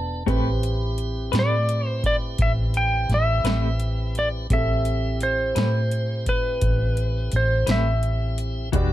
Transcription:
Already playing: E1 B3 D4 G4 A4 F#5 A5
0.26 A1 A3 C4 E4 G4 B4, kick, closed hi-hat
0.63 closed hi-hat
0.98 closed hi-hat
1.32 A2 A3 C4 G4 B4, snare, closed hi-hat
1.39 D5
1.69 closed hi-hat
1.87 C5
2.04 D5, kick, closed hi-hat
2.38 A1 E5, kick, closed hi-hat
2.74 G5, closed hi-hat
3.09 A1, snare, closed hi-hat
3.14 E5
3.44 A1 A3 C4 G4 B4, snare, closed hi-hat
3.80 closed hi-hat
4.15 D5, closed hi-hat
4.50 A1 C4 E4 G4 A4 E5, kick, closed hi-hat
4.85 closed hi-hat
5.21 C5, closed hi-hat
5.55 A2 A3 C4 G4 B4, snare, closed hi-hat
5.91 closed hi-hat
6.26 B4, kick, closed hi-hat
6.61 A1, kick, closed hi-hat
6.97 closed hi-hat
7.32 A1, closed hi-hat
7.36 C5
7.67 A1 A3 C4 G4 B4, snare, closed hi-hat
7.71 E5
8.03 closed hi-hat
8.38 closed hi-hat
8.72 E1 E3 G3 D4 F#4 G4 B4 D5, kick, closed hi-hat

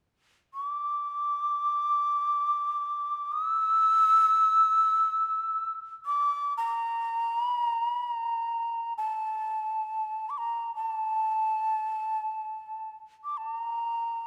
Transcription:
0.54 D6
3.32 D#6
3.43 E6
6.06 D6
6.57 A#5
7.41 B5
7.63 A#5
7.88 B5
8.11 A#5
8.98 A5
10.30 D6
10.38 A#5
10.75 A#5
10.87 A5
13.24 D6
13.37 A5
13.49 A#5

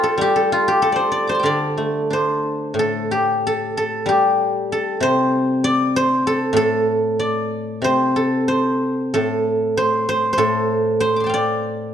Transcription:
Already playing: F4 G4 C5 D5 F5 G5
0.03 A4
0.18 G3 G4
0.36 A4
0.52 F4
0.68 G4
0.82 A4
0.92 C5 D5
1.12 D5
1.27 C5 D6
1.32 A5 C6
1.39 F5 G5
1.44 D3 D5
1.77 A3
2.10 D4 C5
2.74 A2
2.79 A4
3.11 G4
3.47 A4
3.77 A4
4.06 G3 G4
4.72 A4
5.00 C3 C5
5.64 D5
5.96 C5
6.27 A4
6.53 A2 A4
7.19 D5
7.82 C3 C5
8.16 A4
8.48 C5
9.14 A2 A4
9.77 C5
10.09 C5
10.33 C5
10.38 A2 A4
11.00 C5
11.16 C6 D6
11.24 G5 A5
11.29 F5
11.34 D5

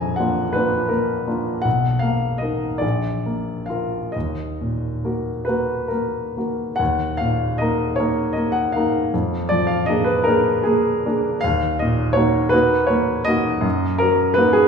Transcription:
Already playing: A#1 F2 G#5 A#5
0.16 A#3 D4 F#5
0.20 F4
0.53 A#3 D4 F4 B4
0.88 A#3 A#4
1.27 A#3 D4 F4
1.62 B1 F#5
1.99 A#3 F5
2.38 D#4 A#4 D#5
2.78 A#1 D5
3.26 A#3
3.66 F4 A#4 F5
4.12 D#2 D#5
4.61 A#2
5.04 A#3 F#4 A#4
5.45 A#3 F#4 B4
5.49 A#4
5.88 A#3 A#4
6.37 A#3 F#4 A#4
6.76 D#2 F#5
7.17 A#2 F5
7.58 A#3 D#4 A#4 D#5
7.96 A#3 C#5
8.00 D#4 A#4
8.33 D#5
8.37 A#3
8.52 F#5
8.72 A#3 A#4 F5
8.77 D#4
9.14 F2
9.49 F3 D5
9.67 F5
9.86 A#3 D4 D#5
9.90 G#4
10.04 B4
10.24 A#3 D4 A#4
10.28 G#4
10.63 A#3 G#4
11.06 A#3 D4 G#4
11.41 D#2 F5
11.79 A#2 D#5
12.13 A#3 F#4 C#5
12.17 D#4
12.49 A#3 D#4 B4
12.53 F#4
12.87 A#3 C#5
13.25 A#3 D#5
13.29 D#4 F#4
13.61 F#2
13.98 F#3 A#4
14.34 A#3 D#4 B4
14.39 F#4
14.53 G#4

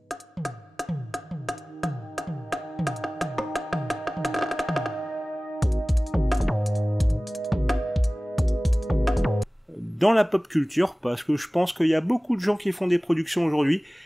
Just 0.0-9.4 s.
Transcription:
Already playing: G#3 G#4 B4 D#5
0.11 D#4, snare, closed hi-hat
0.20 closed hi-hat
0.26 A#5
0.35 D#5, mid tom
0.45 snare, closed hi-hat
0.60 G5
0.79 snare, closed hi-hat
0.89 mid tom
1.14 snare, closed hi-hat
1.31 mid tom
1.49 snare, closed hi-hat
1.58 closed hi-hat
1.83 snare, closed hi-hat, mid tom
2.18 snare, closed hi-hat
2.27 mid tom
2.52 snare, closed hi-hat
2.79 mid tom
2.87 snare, closed hi-hat
2.96 closed hi-hat
3.04 snare
3.21 snare, closed hi-hat, mid tom
3.38 snare
3.55 snare, closed hi-hat
3.73 snare, mid tom
3.90 snare, closed hi-hat
4.07 snare
4.17 mid tom
4.25 snare, closed hi-hat
4.34 snare, closed hi-hat
4.36 snare
4.39 snare
4.41 snare
4.44 snare
4.46 snare
4.49 snare
4.51 snare, closed hi-hat
4.59 snare, closed hi-hat
4.69 snare, mid tom
4.76 snare
4.86 snare
5.62 G#1 G#3, kick, closed hi-hat
5.72 closed hi-hat
5.89 G#4, kick, open hi-hat
5.97 closed hi-hat
6.06 open hi-hat
6.14 G#1 B4, mid tom
6.32 snare, closed hi-hat
6.35 closed hi-hat
6.37 D#1, closed hi-hat, mid tom, open hi-hat
6.48 G#2
6.66 closed hi-hat
6.75 open hi-hat
7.00 kick, closed hi-hat
7.10 closed hi-hat, mid tom
7.27 open hi-hat
7.35 closed hi-hat
7.45 open hi-hat
7.52 G#1, kick, mid tom
7.69 snare, closed hi-hat
7.96 kick
8.04 closed hi-hat
8.38 G#1, kick, closed hi-hat
8.48 closed hi-hat
8.65 kick, open hi-hat
8.73 closed hi-hat
8.82 open hi-hat
8.90 G#1, mid tom
9.07 snare, closed hi-hat
9.17 D#1, mid tom, open hi-hat
9.19 mid tom
9.22 G#2, mid tom

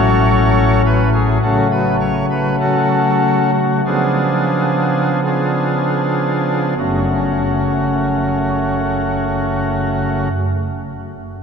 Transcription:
Already playing: A1 A2 F#3 A3 C#4 F#4 A4 C#5
0.86 B4
1.14 G#4
1.42 C#3 F#3 A3 C#4 F#4 A4
1.71 B4
2.00 C#5
2.30 B4
2.60 C#4 F#4 A4
3.53 F#4
3.86 C#3 F3 B3 D4 F4 G#4
5.25 D4 F4 G#4
6.77 F#1 F#2 C#3 A3 C#4 F#4

